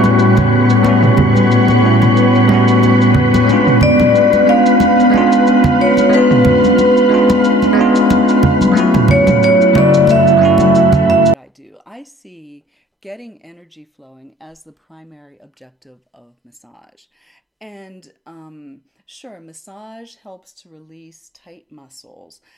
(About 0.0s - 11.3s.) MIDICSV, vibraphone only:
0, 0, Header, 1, 2, 480
1, 0, Start_track
1, 0, Tempo, 659341
1, 617, Time_signature, 4, 2, 24, 8
1, 8254, End_track
2, 0, Start_track
2, 0, Title_t, "Vibraphone"
2, 0, Program_c, 0, 11
2, 2786, Note_on_c, 0, 74, 94
2, 3270, Note_on_c, 0, 77, 89
2, 3276, Note_off_c, 0, 74, 0
2, 4232, Note_on_c, 0, 73, 81
2, 4252, Note_off_c, 0, 77, 0
2, 4472, Note_off_c, 0, 73, 0
2, 4472, Note_on_c, 0, 71, 78
2, 5396, Note_off_c, 0, 71, 0
2, 6631, Note_on_c, 0, 73, 85
2, 6848, Note_off_c, 0, 73, 0
2, 6874, Note_on_c, 0, 73, 86
2, 7112, Note_off_c, 0, 73, 0
2, 7120, Note_on_c, 0, 74, 85
2, 7355, Note_off_c, 0, 74, 0
2, 7358, Note_on_c, 0, 76, 95
2, 8071, Note_off_c, 0, 76, 0
2, 8079, Note_on_c, 0, 76, 88
2, 8254, Note_off_c, 0, 76, 0
2, 8254, End_track
0, 0, End_of_file